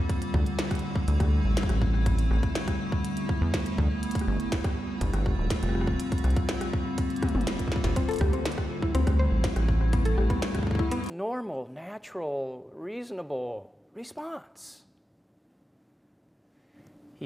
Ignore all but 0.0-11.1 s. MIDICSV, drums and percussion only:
0, 0, Header, 1, 2, 480
1, 0, Start_track
1, 0, Key_signature, -1, "minor"
1, 0, Tempo, 491803
1, 93, Time_signature, 4, 2, 24, 8
1, 10832, End_track
2, 0, Start_track
2, 0, Title_t, "Drums"
2, 92, Note_on_c, 9, 36, 104
2, 93, Note_on_c, 9, 42, 71
2, 190, Note_off_c, 9, 36, 0
2, 190, Note_off_c, 9, 42, 0
2, 213, Note_on_c, 9, 42, 49
2, 310, Note_off_c, 9, 42, 0
2, 332, Note_on_c, 9, 36, 117
2, 333, Note_on_c, 9, 37, 51
2, 430, Note_off_c, 9, 36, 0
2, 431, Note_off_c, 9, 37, 0
2, 453, Note_on_c, 9, 42, 34
2, 550, Note_off_c, 9, 42, 0
2, 572, Note_on_c, 9, 38, 117
2, 572, Note_on_c, 9, 42, 74
2, 670, Note_off_c, 9, 38, 0
2, 670, Note_off_c, 9, 42, 0
2, 692, Note_on_c, 9, 36, 102
2, 693, Note_on_c, 9, 37, 73
2, 693, Note_on_c, 9, 42, 44
2, 733, Note_off_c, 9, 42, 0
2, 733, Note_on_c, 9, 42, 36
2, 773, Note_off_c, 9, 42, 0
2, 773, Note_on_c, 9, 42, 31
2, 790, Note_off_c, 9, 36, 0
2, 790, Note_off_c, 9, 37, 0
2, 871, Note_off_c, 9, 42, 0
2, 932, Note_on_c, 9, 36, 102
2, 1030, Note_off_c, 9, 36, 0
2, 1053, Note_on_c, 9, 42, 74
2, 1150, Note_off_c, 9, 42, 0
2, 1172, Note_on_c, 9, 36, 114
2, 1172, Note_on_c, 9, 37, 76
2, 1172, Note_on_c, 9, 42, 50
2, 1270, Note_off_c, 9, 36, 0
2, 1270, Note_off_c, 9, 37, 0
2, 1270, Note_off_c, 9, 42, 0
2, 1532, Note_on_c, 9, 38, 113
2, 1532, Note_on_c, 9, 42, 72
2, 1592, Note_on_c, 9, 36, 107
2, 1630, Note_off_c, 9, 38, 0
2, 1630, Note_off_c, 9, 42, 0
2, 1652, Note_on_c, 9, 37, 72
2, 1652, Note_on_c, 9, 42, 49
2, 1690, Note_off_c, 9, 36, 0
2, 1750, Note_off_c, 9, 37, 0
2, 1750, Note_off_c, 9, 42, 0
2, 1772, Note_on_c, 9, 36, 103
2, 1870, Note_off_c, 9, 36, 0
2, 1892, Note_on_c, 9, 37, 34
2, 1990, Note_off_c, 9, 37, 0
2, 2012, Note_on_c, 9, 36, 116
2, 2013, Note_on_c, 9, 42, 75
2, 2110, Note_off_c, 9, 36, 0
2, 2110, Note_off_c, 9, 42, 0
2, 2133, Note_on_c, 9, 42, 49
2, 2230, Note_off_c, 9, 42, 0
2, 2253, Note_on_c, 9, 37, 52
2, 2350, Note_off_c, 9, 37, 0
2, 2372, Note_on_c, 9, 36, 105
2, 2373, Note_on_c, 9, 42, 33
2, 2470, Note_off_c, 9, 36, 0
2, 2470, Note_off_c, 9, 42, 0
2, 2493, Note_on_c, 9, 38, 114
2, 2493, Note_on_c, 9, 42, 73
2, 2590, Note_off_c, 9, 38, 0
2, 2590, Note_off_c, 9, 42, 0
2, 2612, Note_on_c, 9, 36, 99
2, 2613, Note_on_c, 9, 37, 71
2, 2613, Note_on_c, 9, 42, 50
2, 2710, Note_off_c, 9, 36, 0
2, 2710, Note_off_c, 9, 37, 0
2, 2710, Note_off_c, 9, 42, 0
2, 2852, Note_on_c, 9, 36, 112
2, 2950, Note_off_c, 9, 36, 0
2, 2972, Note_on_c, 9, 42, 77
2, 3070, Note_off_c, 9, 42, 0
2, 3092, Note_on_c, 9, 42, 50
2, 3190, Note_off_c, 9, 42, 0
2, 3212, Note_on_c, 9, 36, 101
2, 3310, Note_off_c, 9, 36, 0
2, 3452, Note_on_c, 9, 36, 99
2, 3453, Note_on_c, 9, 38, 110
2, 3453, Note_on_c, 9, 42, 75
2, 3550, Note_off_c, 9, 36, 0
2, 3550, Note_off_c, 9, 38, 0
2, 3550, Note_off_c, 9, 42, 0
2, 3573, Note_on_c, 9, 42, 50
2, 3670, Note_off_c, 9, 42, 0
2, 3692, Note_on_c, 9, 36, 106
2, 3790, Note_off_c, 9, 36, 0
2, 3933, Note_on_c, 9, 42, 74
2, 4013, Note_off_c, 9, 42, 0
2, 4013, Note_on_c, 9, 42, 57
2, 4052, Note_on_c, 9, 36, 101
2, 4053, Note_off_c, 9, 42, 0
2, 4053, Note_on_c, 9, 42, 51
2, 4093, Note_off_c, 9, 42, 0
2, 4093, Note_on_c, 9, 42, 50
2, 4112, Note_on_c, 9, 37, 53
2, 4150, Note_off_c, 9, 36, 0
2, 4190, Note_off_c, 9, 42, 0
2, 4210, Note_off_c, 9, 37, 0
2, 4292, Note_on_c, 9, 42, 33
2, 4390, Note_off_c, 9, 42, 0
2, 4412, Note_on_c, 9, 36, 100
2, 4412, Note_on_c, 9, 38, 103
2, 4412, Note_on_c, 9, 42, 73
2, 4510, Note_off_c, 9, 36, 0
2, 4510, Note_off_c, 9, 38, 0
2, 4510, Note_off_c, 9, 42, 0
2, 4532, Note_on_c, 9, 37, 77
2, 4532, Note_on_c, 9, 42, 48
2, 4533, Note_on_c, 9, 36, 118
2, 4630, Note_off_c, 9, 36, 0
2, 4630, Note_off_c, 9, 37, 0
2, 4630, Note_off_c, 9, 42, 0
2, 4892, Note_on_c, 9, 36, 99
2, 4892, Note_on_c, 9, 42, 74
2, 4989, Note_off_c, 9, 42, 0
2, 4990, Note_off_c, 9, 36, 0
2, 5012, Note_on_c, 9, 37, 82
2, 5012, Note_on_c, 9, 42, 53
2, 5109, Note_off_c, 9, 37, 0
2, 5109, Note_off_c, 9, 42, 0
2, 5133, Note_on_c, 9, 36, 100
2, 5230, Note_off_c, 9, 36, 0
2, 5372, Note_on_c, 9, 38, 104
2, 5372, Note_on_c, 9, 42, 77
2, 5373, Note_on_c, 9, 36, 113
2, 5470, Note_off_c, 9, 36, 0
2, 5470, Note_off_c, 9, 38, 0
2, 5470, Note_off_c, 9, 42, 0
2, 5492, Note_on_c, 9, 37, 35
2, 5492, Note_on_c, 9, 42, 49
2, 5552, Note_off_c, 9, 37, 0
2, 5552, Note_on_c, 9, 37, 45
2, 5590, Note_off_c, 9, 42, 0
2, 5612, Note_off_c, 9, 37, 0
2, 5612, Note_on_c, 9, 37, 55
2, 5672, Note_off_c, 9, 37, 0
2, 5672, Note_on_c, 9, 37, 64
2, 5732, Note_off_c, 9, 37, 0
2, 5732, Note_on_c, 9, 37, 36
2, 5733, Note_on_c, 9, 36, 100
2, 5830, Note_off_c, 9, 36, 0
2, 5830, Note_off_c, 9, 37, 0
2, 5852, Note_on_c, 9, 42, 77
2, 5950, Note_off_c, 9, 42, 0
2, 5972, Note_on_c, 9, 42, 50
2, 5973, Note_on_c, 9, 36, 97
2, 6032, Note_off_c, 9, 42, 0
2, 6032, Note_on_c, 9, 42, 39
2, 6070, Note_off_c, 9, 36, 0
2, 6092, Note_off_c, 9, 42, 0
2, 6092, Note_on_c, 9, 37, 56
2, 6092, Note_on_c, 9, 42, 34
2, 6152, Note_off_c, 9, 42, 0
2, 6152, Note_on_c, 9, 42, 28
2, 6190, Note_off_c, 9, 37, 0
2, 6212, Note_off_c, 9, 42, 0
2, 6212, Note_on_c, 9, 42, 36
2, 6213, Note_on_c, 9, 36, 115
2, 6310, Note_off_c, 9, 36, 0
2, 6310, Note_off_c, 9, 42, 0
2, 6332, Note_on_c, 9, 38, 112
2, 6332, Note_on_c, 9, 42, 77
2, 6429, Note_off_c, 9, 38, 0
2, 6429, Note_off_c, 9, 42, 0
2, 6452, Note_on_c, 9, 37, 80
2, 6452, Note_on_c, 9, 42, 53
2, 6550, Note_off_c, 9, 37, 0
2, 6550, Note_off_c, 9, 42, 0
2, 6572, Note_on_c, 9, 36, 96
2, 6670, Note_off_c, 9, 36, 0
2, 6811, Note_on_c, 9, 42, 85
2, 6812, Note_on_c, 9, 36, 96
2, 6909, Note_off_c, 9, 42, 0
2, 6910, Note_off_c, 9, 36, 0
2, 6932, Note_on_c, 9, 42, 23
2, 6992, Note_off_c, 9, 42, 0
2, 6992, Note_on_c, 9, 42, 32
2, 7052, Note_off_c, 9, 42, 0
2, 7052, Note_on_c, 9, 36, 111
2, 7052, Note_on_c, 9, 37, 67
2, 7052, Note_on_c, 9, 42, 38
2, 7052, Note_on_c, 9, 48, 62
2, 7111, Note_off_c, 9, 42, 0
2, 7111, Note_on_c, 9, 42, 46
2, 7149, Note_off_c, 9, 37, 0
2, 7149, Note_off_c, 9, 48, 0
2, 7150, Note_off_c, 9, 36, 0
2, 7171, Note_on_c, 9, 48, 57
2, 7209, Note_off_c, 9, 42, 0
2, 7232, Note_on_c, 9, 42, 34
2, 7269, Note_off_c, 9, 48, 0
2, 7291, Note_off_c, 9, 42, 0
2, 7291, Note_on_c, 9, 38, 116
2, 7291, Note_on_c, 9, 42, 78
2, 7389, Note_off_c, 9, 38, 0
2, 7389, Note_off_c, 9, 42, 0
2, 7412, Note_on_c, 9, 42, 52
2, 7413, Note_on_c, 9, 36, 44
2, 7493, Note_off_c, 9, 36, 0
2, 7493, Note_on_c, 9, 36, 62
2, 7509, Note_off_c, 9, 42, 0
2, 7532, Note_on_c, 9, 38, 71
2, 7572, Note_off_c, 9, 36, 0
2, 7572, Note_on_c, 9, 36, 79
2, 7629, Note_off_c, 9, 38, 0
2, 7652, Note_on_c, 9, 38, 80
2, 7652, Note_on_c, 9, 42, 36
2, 7653, Note_off_c, 9, 36, 0
2, 7653, Note_on_c, 9, 36, 95
2, 7750, Note_off_c, 9, 36, 0
2, 7750, Note_off_c, 9, 38, 0
2, 7750, Note_off_c, 9, 42, 0
2, 7772, Note_on_c, 9, 36, 108
2, 7772, Note_on_c, 9, 42, 82
2, 7869, Note_off_c, 9, 42, 0
2, 7870, Note_off_c, 9, 36, 0
2, 7892, Note_on_c, 9, 42, 24
2, 7916, Note_off_c, 9, 42, 0
2, 7916, Note_on_c, 9, 42, 30
2, 7940, Note_off_c, 9, 42, 0
2, 7940, Note_on_c, 9, 42, 34
2, 7964, Note_off_c, 9, 42, 0
2, 7964, Note_on_c, 9, 42, 39
2, 7989, Note_off_c, 9, 42, 0
2, 7989, Note_on_c, 9, 42, 47
2, 8012, Note_on_c, 9, 37, 58
2, 8013, Note_on_c, 9, 36, 122
2, 8086, Note_off_c, 9, 42, 0
2, 8110, Note_off_c, 9, 36, 0
2, 8110, Note_off_c, 9, 37, 0
2, 8132, Note_on_c, 9, 42, 35
2, 8230, Note_off_c, 9, 42, 0
2, 8252, Note_on_c, 9, 38, 116
2, 8252, Note_on_c, 9, 42, 77
2, 8312, Note_off_c, 9, 42, 0
2, 8312, Note_on_c, 9, 42, 52
2, 8350, Note_off_c, 9, 38, 0
2, 8372, Note_on_c, 9, 37, 79
2, 8373, Note_on_c, 9, 36, 105
2, 8410, Note_off_c, 9, 42, 0
2, 8469, Note_off_c, 9, 37, 0
2, 8470, Note_off_c, 9, 36, 0
2, 8613, Note_on_c, 9, 36, 101
2, 8710, Note_off_c, 9, 36, 0
2, 8732, Note_on_c, 9, 42, 82
2, 8830, Note_off_c, 9, 42, 0
2, 8852, Note_on_c, 9, 37, 83
2, 8852, Note_on_c, 9, 42, 55
2, 8853, Note_on_c, 9, 36, 113
2, 8950, Note_off_c, 9, 36, 0
2, 8950, Note_off_c, 9, 37, 0
2, 8950, Note_off_c, 9, 42, 0
2, 9212, Note_on_c, 9, 36, 105
2, 9213, Note_on_c, 9, 38, 113
2, 9213, Note_on_c, 9, 42, 79
2, 9310, Note_off_c, 9, 36, 0
2, 9310, Note_off_c, 9, 38, 0
2, 9310, Note_off_c, 9, 42, 0
2, 9333, Note_on_c, 9, 37, 82
2, 9333, Note_on_c, 9, 42, 54
2, 9430, Note_off_c, 9, 37, 0
2, 9430, Note_off_c, 9, 42, 0
2, 9453, Note_on_c, 9, 36, 101
2, 9550, Note_off_c, 9, 36, 0
2, 9573, Note_on_c, 9, 37, 37
2, 9671, Note_off_c, 9, 37, 0
2, 9693, Note_on_c, 9, 36, 127
2, 9693, Note_on_c, 9, 42, 84
2, 9790, Note_off_c, 9, 36, 0
2, 9790, Note_off_c, 9, 42, 0
2, 9812, Note_on_c, 9, 42, 53
2, 9910, Note_off_c, 9, 42, 0
2, 9933, Note_on_c, 9, 37, 54
2, 10030, Note_off_c, 9, 37, 0
2, 10053, Note_on_c, 9, 36, 109
2, 10053, Note_on_c, 9, 42, 38
2, 10150, Note_off_c, 9, 36, 0
2, 10151, Note_off_c, 9, 42, 0
2, 10173, Note_on_c, 9, 38, 117
2, 10173, Note_on_c, 9, 42, 77
2, 10270, Note_off_c, 9, 38, 0
2, 10270, Note_off_c, 9, 42, 0
2, 10293, Note_on_c, 9, 36, 48
2, 10293, Note_on_c, 9, 37, 78
2, 10293, Note_on_c, 9, 42, 53
2, 10333, Note_off_c, 9, 36, 0
2, 10333, Note_on_c, 9, 36, 57
2, 10373, Note_off_c, 9, 36, 0
2, 10373, Note_on_c, 9, 36, 66
2, 10391, Note_off_c, 9, 37, 0
2, 10391, Note_off_c, 9, 42, 0
2, 10413, Note_off_c, 9, 36, 0
2, 10413, Note_on_c, 9, 36, 74
2, 10453, Note_off_c, 9, 36, 0
2, 10453, Note_on_c, 9, 36, 83
2, 10493, Note_off_c, 9, 36, 0
2, 10493, Note_on_c, 9, 36, 91
2, 10533, Note_off_c, 9, 36, 0
2, 10533, Note_on_c, 9, 36, 118
2, 10630, Note_off_c, 9, 36, 0
2, 10653, Note_on_c, 9, 42, 85
2, 10750, Note_off_c, 9, 42, 0
2, 10773, Note_on_c, 9, 42, 24
2, 10797, Note_off_c, 9, 42, 0
2, 10797, Note_on_c, 9, 42, 32
2, 10832, Note_off_c, 9, 42, 0
2, 10832, End_track
0, 0, End_of_file